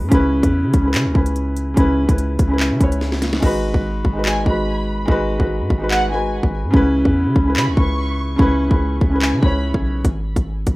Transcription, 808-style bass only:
0.02 0.11 G#2 loud
0.12 0.42 C#2 loud
0.43 0.65 E2 loud
0.64 0.73 C#3 loud
0.74 0.96 C#2 loud
0.94 1.07 C#3 loud
1.05 1.15 C#2 loud
1.15 1.75 C#2 loud
1.77 2.07 C#2 loud
2.09 2.38 C#2 loud
2.39 2.72 C#2 loud
2.71 2.80 C#3 loud
2.81 3.40 C#2 loud
3.43 3.73 G#1 loud
3.74 4.03 G#1 loud
4.05 4.44 G#1 loud
4.46 5.06 G#1 loud
5.08 5.39 G#1 loud
5.40 5.62 G#1 loud
5.61 5.70 G#2 loud
5.70 6.40 G#1 loud
6.43 6.65 G#1 loud
6.64 6.73 G#2 loud
6.74 7.04 C#2 loud
7.05 7.28 E2 loud
7.26 7.35 C#3 loud
7.36 7.58 C#2 loud
7.56 7.69 C#3 loud
7.67 7.77 C#2 loud
7.77 8.37 C#2 loud
8.39 8.70 C#2 loud
8.71 9.00 C#2 loud
9.01 9.34 C#2 loud
9.33 9.42 C#3 loud
9.43 9.73 C#2 loud
9.74 10.03 B1 loud
10.05 10.35 G#1 loud
10.36 10.66 G#1 loud
10.67 10.75 G#1 loud

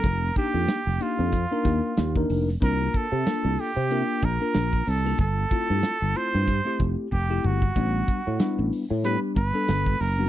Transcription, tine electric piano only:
0.36 0.80 A#3 medium
0.36 0.80 D4 medium
0.36 0.80 D#4 medium
0.36 0.81 G4 medium
1.00 1.32 A#3 medium
1.00 1.33 D4 medium
1.00 1.33 D#4 medium
1.00 1.33 G4 medium
1.51 1.92 A#3 medium
1.51 1.92 D4 medium
1.51 1.93 D#4 medium
1.51 1.93 A#4 medium
2.16 2.47 A#3 medium
2.16 2.48 D4 medium
2.16 2.48 D#4 medium
2.16 2.48 A#4 loud
2.61 3.05 A#3 medium
2.61 3.05 D4 medium
2.61 3.06 F4 medium
2.61 3.06 A#4 medium
3.26 3.70 A#3 medium
3.26 3.70 D4 medium
3.26 3.70 F4 medium
3.26 3.71 A4 medium
3.90 4.22 A#3 medium
3.90 4.23 D4 medium
3.90 4.23 F4 medium
3.90 4.23 A#4 medium
4.40 4.82 A#3 medium
4.40 4.82 D4 medium
4.40 4.82 F4 medium
4.40 4.83 A#4 medium
5.05 5.19 A#3 medium
5.05 5.20 D4 medium
5.05 5.20 F4 medium
5.05 5.20 A4 medium
5.51 5.95 A3 medium
5.51 5.95 C4 medium
5.51 5.95 E4 medium
5.51 5.95 F4 medium
6.15 6.47 A3 medium
6.15 6.48 C4 medium
6.15 6.48 E4 medium
6.15 6.48 F4 medium
6.65 7.06 A3 medium
6.65 7.07 C4 medium
6.65 7.07 E4 medium
6.65 7.07 G4 medium
7.29 7.61 A3 medium
7.29 7.61 C4 medium
7.29 7.62 E4 medium
7.29 7.62 G4 medium
7.76 8.19 G3 medium
7.76 8.20 B3 medium
7.76 8.20 D4 medium
7.76 8.20 F#4 medium
8.40 8.84 G3 medium
8.40 8.84 B3 medium
8.40 8.84 D4 medium
8.40 8.84 E4 medium
9.04 9.36 G3 medium
9.04 9.36 B3 medium
9.04 9.36 D4 medium
9.04 9.37 G4 medium
9.53 9.95 G3 medium
9.53 9.95 B3 medium
9.53 9.95 D4 medium
9.53 9.96 A4 medium
10.18 10.29 G3 medium
10.18 10.29 B3 medium
10.18 10.29 D4 medium
10.18 10.29 F#4 medium

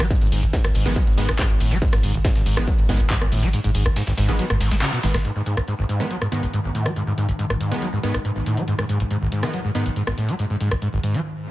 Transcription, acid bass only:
0.00 0.06 G#3 medium
0.10 0.17 G#2 medium
0.21 0.27 G#2 medium
0.32 0.41 G#2 medium
0.43 0.46 G#1 loud
0.53 0.59 G#2 medium
0.64 0.70 G#1 loud
0.75 0.87 G#2 medium
0.86 0.92 F#3 loud
0.96 1.02 F#3 medium
1.07 1.13 G#2 medium
1.18 1.27 G#2 medium
1.29 1.32 G#1 loud
1.39 1.45 G#2 medium
1.50 1.56 G#1 medium
1.60 1.73 A2 medium
1.71 1.77 G#3 medium
1.82 1.88 G#2 medium
1.93 1.99 G#2 medium
2.03 2.12 G#2 medium
2.14 2.18 G#1 loud
2.25 2.31 G#2 medium
2.36 2.41 G#1 loud
2.46 2.59 G#2 medium
2.57 2.63 F#3 loud
2.68 2.74 F#3 medium
2.79 2.84 G#2 medium
2.89 2.98 G#2 medium
3.00 3.03 G#1 loud
3.10 3.16 G#2 medium
3.21 3.27 G#1 medium
3.32 3.44 A2 medium
3.43 3.49 G#3 medium
3.53 3.59 G#2 medium
3.64 3.70 G#2 medium
3.75 3.84 G#2 medium
3.85 3.89 G#1 loud
3.96 4.02 G#2 medium
4.07 4.13 G#1 loud
4.17 4.30 G#2 medium
4.29 4.34 F#3 loud
4.39 4.45 F#3 medium
4.50 4.56 G#2 medium
4.60 4.70 G#2 medium
4.71 4.75 G#3 medium
4.82 4.91 C#3 loud
4.93 4.99 B2 medium
5.03 5.07 G#2 medium
5.14 5.18 G#2 loud
5.25 5.31 G#2 medium
5.36 5.42 G#2 medium
5.46 5.55 G#2 medium
5.57 5.61 G#1 loud
5.68 5.74 G#2 medium
5.79 5.84 G#1 loud
5.89 6.01 G#2 medium
6.00 6.06 F#3 loud
6.11 6.17 F#3 medium
6.22 6.27 G#2 medium
6.32 6.41 G#2 medium
6.43 6.46 G#1 medium
6.54 6.59 G#2 medium
6.64 6.70 G#1 medium
6.75 6.87 A2 medium
6.86 6.92 G#3 medium
6.96 7.02 G#2 medium
7.07 7.13 G#2 medium
7.18 7.27 G#2 medium
7.29 7.32 G#1 loud
7.39 7.45 G#2 medium
7.50 7.56 G#1 loud
7.60 7.73 G#2 medium
7.71 7.77 F#3 loud
7.82 7.88 F#3 medium
7.93 7.99 G#2 medium
8.03 8.12 G#2 medium
8.14 8.18 G#1 loud
8.25 8.31 G#2 medium
8.36 8.42 G#1 medium
8.46 8.59 A2 medium
8.57 8.63 G#3 medium
8.68 8.74 G#2 medium
8.79 8.84 G#2 medium
8.89 8.98 G#2 medium
9.00 9.04 G#1 loud
9.11 9.17 G#2 medium
9.22 9.27 G#1 loud
9.32 9.45 G#2 medium
9.43 9.49 F#3 loud
9.54 9.60 F#3 medium
9.65 9.70 G#2 medium
9.75 9.84 G#2 medium
9.86 9.89 G#1 loud
9.96 10.02 G#2 medium
10.07 10.13 G#1 medium
10.18 10.30 A2 medium
10.29 10.34 G#3 medium
10.39 10.45 G#2 medium
10.50 10.56 G#2 medium
10.61 10.70 G#2 medium
10.72 10.75 G#1 loud
10.82 10.88 G#2 medium
10.93 10.99 G#1 loud
11.03 11.16 G#2 medium
11.14 11.20 F#3 loud

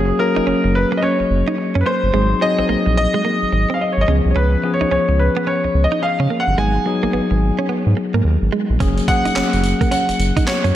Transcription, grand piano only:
0.00 0.17 G#4 medium
0.19 0.77 A#4 loud
0.75 0.98 B4 medium
0.97 1.03 D#5 medium
1.03 1.77 C#5 medium
1.81 1.86 B4 medium
1.86 2.43 C5 loud
2.42 2.96 D#5 loud
2.97 3.70 D#5 loud
3.74 3.81 F5 medium
3.81 3.92 D#5 medium
3.92 4.01 C#5 medium
4.01 4.08 D#5 medium
4.31 4.36 C#5 medium
4.36 4.71 B4 medium
4.74 4.90 C#5 medium
4.92 5.20 C#5 medium
5.19 5.48 B4 medium
5.47 5.85 C#5 medium
5.84 6.03 D#5 medium
6.03 6.41 F5 medium
6.40 6.57 F#5 loud
6.58 7.65 G#5 medium
9.08 9.90 F#5 loud
9.91 10.49 F#5 loud
10.47 10.75 C#5 medium

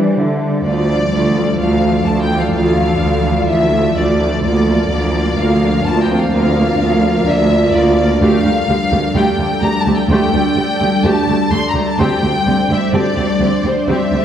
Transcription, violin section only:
0.64 1.55 D5 medium
1.60 2.06 F5 soft
2.06 2.23 A5 medium
2.22 2.38 G5 soft
2.39 2.54 F5 soft
2.55 3.47 F5 medium
3.49 3.95 E5 medium
3.96 4.43 D5 medium
4.44 5.36 D5 medium
5.38 5.85 F5 medium
5.85 6.01 A5 medium
6.03 6.18 G5 medium
6.19 6.32 F5 medium
6.33 7.26 F5 medium
7.27 7.74 E5 medium
7.74 8.21 D5 medium
8.22 9.14 F5 medium
9.17 9.64 G5 medium
9.63 9.79 A#5 medium
9.80 9.95 A5 medium
9.96 10.08 G5 medium
10.09 11.02 G5 medium
11.05 11.52 A5 medium
11.53 11.68 C6 medium
11.69 11.84 A#5 medium
11.86 12.00 A5 medium
12.01 12.71 G5 medium
12.72 12.95 E5 medium
12.94 13.64 D5 medium
13.66 13.89 C5 soft
13.90 14.24 E5 medium

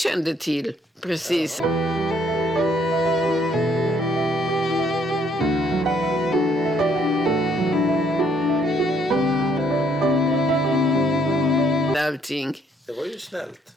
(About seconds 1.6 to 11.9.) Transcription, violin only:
1.63 2.12 G4 medium
2.11 2.60 A4 medium
2.58 3.55 B4 medium
3.53 4.01 A4 medium
3.99 5.42 G4 medium
5.40 5.85 F#4 medium
5.86 6.35 B4 medium
6.33 6.81 A4 medium
6.79 7.27 G4 medium
7.25 7.74 F#4 medium
7.72 8.21 E4 medium
8.20 8.64 D4 medium
8.65 9.13 F#4 medium
9.11 9.59 G4 medium
9.57 11.94 E4 medium

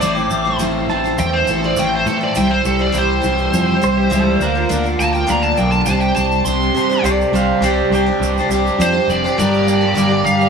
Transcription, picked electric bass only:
0.01 0.25 A1 medium
0.31 0.54 A1 medium
0.60 0.83 A1 medium
0.89 1.13 A1 medium
1.18 1.42 E2 medium
1.47 1.71 A1 medium
1.77 2.01 A1 medium
2.06 2.29 A2 medium
2.36 2.59 C2 medium
2.65 2.88 C2 medium
2.94 3.18 C2 loud
3.24 3.47 C2 medium
3.53 3.76 F2 medium
3.83 4.06 C2 medium
4.11 4.34 C#2 medium
4.39 4.63 D2 medium
4.70 4.93 D2 medium
4.99 5.22 D2 medium
5.28 5.52 D2 loud
5.57 5.81 B1 medium
5.87 6.10 C2 loud
6.16 6.40 C2 medium
6.45 6.68 C2 medium
6.74 6.98 C3 loud
7.03 7.22 C2 loud
7.32 7.50 C2 medium
7.61 7.79 C2 loud
7.90 8.09 C2 medium
8.20 8.38 C2 loud
8.49 8.67 C2 medium
8.78 8.97 F2 medium
9.07 9.26 F1 medium
9.38 9.95 G1 medium
9.96 10.24 G1 medium
10.25 10.49 G1 medium

